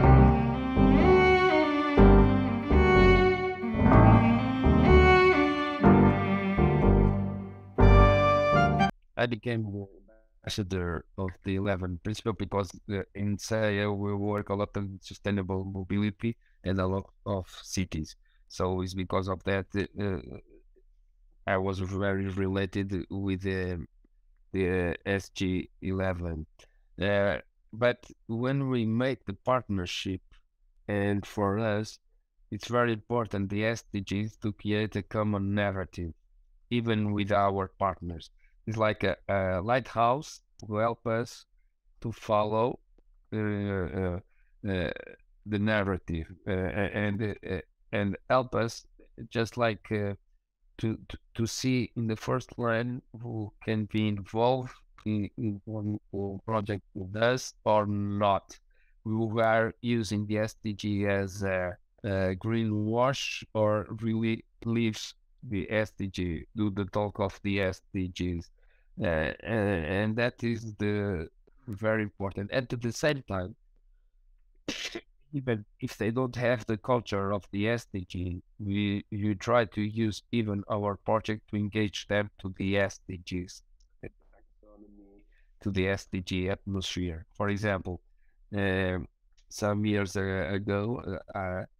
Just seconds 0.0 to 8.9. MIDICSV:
0, 0, Header, 1, 5, 480
1, 0, Start_track
1, 0, Key_signature, -2, "minor"
1, 0, Tempo, 485437
1, 33, Time_signature, 4, 2, 24, 8
1, 8797, End_track
2, 0, Start_track
2, 0, Title_t, "Bandoneon"
2, 0, Program_c, 0, 23
2, 7727, Note_on_c, 0, 74, 70
2, 8460, Note_on_c, 0, 77, 76
2, 8462, Note_off_c, 0, 74, 0
2, 8562, Note_off_c, 0, 77, 0
2, 8702, Note_on_c, 0, 79, 91
2, 8750, Note_off_c, 0, 79, 0
2, 8797, End_track
3, 0, Start_track
3, 0, Title_t, "Cello"
3, 0, Program_c, 1, 42
3, 0, Note_on_c, 1, 55, 83
3, 175, Note_on_c, 1, 58, 80
3, 190, Note_off_c, 1, 55, 0
3, 539, Note_on_c, 1, 60, 84
3, 554, Note_off_c, 1, 58, 0
3, 1017, Note_on_c, 1, 66, 94
3, 1031, Note_off_c, 1, 60, 0
3, 1491, Note_on_c, 1, 63, 81
3, 1506, Note_off_c, 1, 66, 0
3, 1611, Note_on_c, 1, 62, 86
3, 1626, Note_off_c, 1, 63, 0
3, 1979, Note_on_c, 1, 60, 83
3, 1994, Note_off_c, 1, 62, 0
3, 2460, Note_on_c, 1, 58, 79
3, 2475, Note_off_c, 1, 60, 0
3, 2596, Note_on_c, 1, 62, 80
3, 2611, Note_off_c, 1, 58, 0
3, 2703, Note_on_c, 1, 66, 92
3, 2718, Note_off_c, 1, 62, 0
3, 3404, Note_off_c, 1, 66, 0
3, 3580, Note_on_c, 1, 58, 62
3, 3638, Note_on_c, 1, 57, 86
3, 3653, Note_off_c, 1, 58, 0
3, 3996, Note_on_c, 1, 58, 89
3, 4011, Note_off_c, 1, 57, 0
3, 4342, Note_on_c, 1, 60, 88
3, 4357, Note_off_c, 1, 58, 0
3, 4807, Note_on_c, 1, 66, 104
3, 4822, Note_off_c, 1, 60, 0
3, 5283, Note_on_c, 1, 62, 88
3, 5298, Note_off_c, 1, 66, 0
3, 5760, Note_off_c, 1, 62, 0
3, 5766, Note_on_c, 1, 55, 86
3, 7420, Note_off_c, 1, 55, 0
3, 7714, Note_on_c, 1, 50, 64
3, 8394, Note_off_c, 1, 50, 0
3, 8443, Note_on_c, 1, 53, 64
3, 8549, Note_off_c, 1, 53, 0
3, 8691, Note_on_c, 1, 55, 77
3, 8741, Note_off_c, 1, 55, 0
3, 8797, End_track
4, 0, Start_track
4, 0, Title_t, "Grand piano"
4, 0, Program_c, 2, 0
4, 31, Note_on_c, 2, 48, 67
4, 31, Note_on_c, 2, 55, 58
4, 32, Note_on_c, 2, 51, 61
4, 33, Note_on_c, 2, 67, 71
4, 36, Note_on_c, 2, 36, 74
4, 36, Note_on_c, 2, 60, 58
4, 234, Note_off_c, 2, 48, 0
4, 234, Note_off_c, 2, 55, 0
4, 235, Note_off_c, 2, 51, 0
4, 235, Note_off_c, 2, 67, 0
4, 236, Note_off_c, 2, 36, 0
4, 237, Note_off_c, 2, 60, 0
4, 751, Note_on_c, 2, 51, 40
4, 753, Note_on_c, 2, 55, 39
4, 754, Note_on_c, 2, 43, 46
4, 755, Note_on_c, 2, 60, 38
4, 756, Note_on_c, 2, 31, 50
4, 757, Note_on_c, 2, 67, 45
4, 954, Note_off_c, 2, 51, 0
4, 956, Note_off_c, 2, 43, 0
4, 956, Note_off_c, 2, 55, 0
4, 957, Note_off_c, 2, 31, 0
4, 957, Note_off_c, 2, 60, 0
4, 957, Note_off_c, 2, 67, 0
4, 990, Note_on_c, 2, 50, 52
4, 995, Note_on_c, 2, 57, 39
4, 996, Note_on_c, 2, 60, 40
4, 998, Note_on_c, 2, 38, 51
4, 1000, Note_on_c, 2, 66, 44
4, 1196, Note_off_c, 2, 50, 0
4, 1197, Note_off_c, 2, 57, 0
4, 1197, Note_off_c, 2, 60, 0
4, 1198, Note_off_c, 2, 38, 0
4, 1200, Note_off_c, 2, 66, 0
4, 1948, Note_on_c, 2, 50, 61
4, 1950, Note_on_c, 2, 31, 72
4, 1951, Note_on_c, 2, 55, 59
4, 1952, Note_on_c, 2, 43, 81
4, 1953, Note_on_c, 2, 67, 69
4, 1954, Note_on_c, 2, 58, 57
4, 2152, Note_off_c, 2, 50, 0
4, 2153, Note_off_c, 2, 31, 0
4, 2154, Note_off_c, 2, 43, 0
4, 2154, Note_off_c, 2, 55, 0
4, 2155, Note_off_c, 2, 58, 0
4, 2155, Note_off_c, 2, 67, 0
4, 2669, Note_on_c, 2, 50, 47
4, 2670, Note_on_c, 2, 38, 50
4, 2673, Note_on_c, 2, 55, 39
4, 2674, Note_on_c, 2, 58, 42
4, 2675, Note_on_c, 2, 67, 50
4, 2871, Note_off_c, 2, 38, 0
4, 2872, Note_off_c, 2, 50, 0
4, 2873, Note_off_c, 2, 55, 0
4, 2874, Note_off_c, 2, 58, 0
4, 2874, Note_off_c, 2, 67, 0
4, 2913, Note_on_c, 2, 48, 45
4, 2915, Note_on_c, 2, 54, 50
4, 2917, Note_on_c, 2, 42, 50
4, 2922, Note_on_c, 2, 57, 41
4, 2923, Note_on_c, 2, 62, 53
4, 3112, Note_off_c, 2, 48, 0
4, 3114, Note_off_c, 2, 42, 0
4, 3116, Note_off_c, 2, 54, 0
4, 3116, Note_off_c, 2, 57, 0
4, 3117, Note_off_c, 2, 62, 0
4, 3693, Note_on_c, 2, 30, 45
4, 3748, Note_on_c, 2, 31, 61
4, 3750, Note_off_c, 2, 30, 0
4, 3807, Note_off_c, 2, 31, 0
4, 3810, Note_on_c, 2, 32, 73
4, 3865, Note_on_c, 2, 48, 70
4, 3868, Note_off_c, 2, 32, 0
4, 3869, Note_on_c, 2, 63, 78
4, 3871, Note_on_c, 2, 33, 81
4, 3871, Note_on_c, 2, 45, 80
4, 3872, Note_on_c, 2, 55, 62
4, 3873, Note_on_c, 2, 57, 67
4, 4066, Note_off_c, 2, 48, 0
4, 4068, Note_off_c, 2, 63, 0
4, 4069, Note_off_c, 2, 33, 0
4, 4069, Note_off_c, 2, 45, 0
4, 4069, Note_off_c, 2, 55, 0
4, 4070, Note_off_c, 2, 57, 0
4, 4582, Note_on_c, 2, 48, 46
4, 4583, Note_on_c, 2, 55, 42
4, 4585, Note_on_c, 2, 27, 54
4, 4585, Note_on_c, 2, 39, 52
4, 4590, Note_on_c, 2, 57, 39
4, 4590, Note_on_c, 2, 63, 46
4, 4783, Note_off_c, 2, 48, 0
4, 4784, Note_off_c, 2, 55, 0
4, 4785, Note_off_c, 2, 27, 0
4, 4785, Note_off_c, 2, 39, 0
4, 4787, Note_off_c, 2, 57, 0
4, 4787, Note_off_c, 2, 63, 0
4, 4815, Note_on_c, 2, 50, 53
4, 4817, Note_on_c, 2, 57, 44
4, 4820, Note_on_c, 2, 38, 58
4, 4820, Note_on_c, 2, 54, 44
4, 4825, Note_on_c, 2, 66, 51
4, 5020, Note_off_c, 2, 57, 0
4, 5021, Note_off_c, 2, 50, 0
4, 5022, Note_off_c, 2, 38, 0
4, 5022, Note_off_c, 2, 54, 0
4, 5024, Note_off_c, 2, 66, 0
4, 5766, Note_on_c, 2, 50, 63
4, 5769, Note_on_c, 2, 55, 57
4, 5770, Note_on_c, 2, 58, 59
4, 5771, Note_on_c, 2, 31, 81
4, 5771, Note_on_c, 2, 43, 75
4, 5778, Note_on_c, 2, 65, 75
4, 5975, Note_off_c, 2, 50, 0
4, 5977, Note_off_c, 2, 55, 0
4, 5977, Note_off_c, 2, 58, 0
4, 5978, Note_off_c, 2, 31, 0
4, 5978, Note_off_c, 2, 43, 0
4, 5981, Note_off_c, 2, 65, 0
4, 6501, Note_on_c, 2, 50, 47
4, 6502, Note_on_c, 2, 55, 42
4, 6504, Note_on_c, 2, 58, 37
4, 6505, Note_on_c, 2, 65, 48
4, 6506, Note_on_c, 2, 38, 50
4, 6704, Note_off_c, 2, 50, 0
4, 6704, Note_off_c, 2, 55, 0
4, 6705, Note_off_c, 2, 58, 0
4, 6706, Note_off_c, 2, 38, 0
4, 6706, Note_off_c, 2, 65, 0
4, 6740, Note_on_c, 2, 31, 52
4, 6741, Note_on_c, 2, 50, 45
4, 6742, Note_on_c, 2, 55, 39
4, 6743, Note_on_c, 2, 58, 41
4, 6744, Note_on_c, 2, 43, 50
4, 6746, Note_on_c, 2, 65, 47
4, 6944, Note_off_c, 2, 31, 0
4, 6944, Note_off_c, 2, 50, 0
4, 6945, Note_off_c, 2, 55, 0
4, 6946, Note_off_c, 2, 43, 0
4, 6946, Note_off_c, 2, 58, 0
4, 6947, Note_off_c, 2, 65, 0
4, 7693, Note_on_c, 2, 50, 58
4, 7697, Note_on_c, 2, 58, 53
4, 7698, Note_on_c, 2, 67, 64
4, 7699, Note_on_c, 2, 55, 54
4, 7701, Note_on_c, 2, 31, 73
4, 7702, Note_on_c, 2, 43, 72
4, 7903, Note_off_c, 2, 50, 0
4, 7905, Note_off_c, 2, 58, 0
4, 7906, Note_off_c, 2, 55, 0
4, 7906, Note_off_c, 2, 67, 0
4, 7908, Note_off_c, 2, 31, 0
4, 7908, Note_off_c, 2, 43, 0
4, 8430, Note_on_c, 2, 50, 43
4, 8431, Note_on_c, 2, 55, 35
4, 8432, Note_on_c, 2, 38, 43
4, 8435, Note_on_c, 2, 67, 42
4, 8436, Note_on_c, 2, 58, 36
4, 8634, Note_off_c, 2, 38, 0
4, 8634, Note_off_c, 2, 50, 0
4, 8634, Note_off_c, 2, 55, 0
4, 8636, Note_off_c, 2, 58, 0
4, 8636, Note_off_c, 2, 67, 0
4, 8797, End_track
5, 0, Start_track
5, 0, Title_t, "Upright bass"
5, 0, Program_c, 3, 32
5, 30, Note_on_c, 3, 36, 88
5, 234, Note_off_c, 3, 36, 0
5, 758, Note_on_c, 3, 31, 62
5, 958, Note_off_c, 3, 31, 0
5, 991, Note_on_c, 3, 38, 56
5, 1195, Note_off_c, 3, 38, 0
5, 1958, Note_on_c, 3, 31, 94
5, 2157, Note_off_c, 3, 31, 0
5, 2676, Note_on_c, 3, 38, 56
5, 2875, Note_off_c, 3, 38, 0
5, 2915, Note_on_c, 3, 30, 57
5, 3113, Note_off_c, 3, 30, 0
5, 3692, Note_on_c, 3, 30, 46
5, 3749, Note_off_c, 3, 30, 0
5, 3755, Note_on_c, 3, 31, 59
5, 3811, Note_off_c, 3, 31, 0
5, 3816, Note_on_c, 3, 32, 71
5, 3871, Note_off_c, 3, 32, 0
5, 3884, Note_on_c, 3, 33, 95
5, 4076, Note_off_c, 3, 33, 0
5, 4595, Note_on_c, 3, 39, 62
5, 4789, Note_off_c, 3, 39, 0
5, 4834, Note_on_c, 3, 38, 58
5, 5029, Note_off_c, 3, 38, 0
5, 5789, Note_on_c, 3, 31, 87
5, 5987, Note_off_c, 3, 31, 0
5, 6497, Note_on_c, 3, 38, 60
5, 6702, Note_off_c, 3, 38, 0
5, 6747, Note_on_c, 3, 31, 52
5, 6947, Note_off_c, 3, 31, 0
5, 7715, Note_on_c, 3, 31, 83
5, 7914, Note_off_c, 3, 31, 0
5, 8429, Note_on_c, 3, 38, 54
5, 8633, Note_off_c, 3, 38, 0
5, 8797, End_track
0, 0, End_of_file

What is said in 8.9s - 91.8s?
I became ambassador of the 11 principle because uh, in CEiiA we work a lot on sustainable mobility and a lot of cities. So it's because of that uh, I was very related with the the SDG 11. Uh, but when we make the partnership and for us, it's very important, the SDGs, to create a common narrative, even with our partners. It's like a, a lighthouse to help us to follow uh, uh, uh, the narrative uh, and uh, and help us just like uh, to, to, see in the first line who can be involved in, in one project with us or not we are using the SDG as a, a greenwash or really leaves the SDG, do the talk of the SDGs. Uh, and, and, that is the very important. And at the same time, even if they don't have the culture of the SDG, we you try to use even our project to engage them to the SDGs, to the SDG atmosphere. For example, some years ago, uh,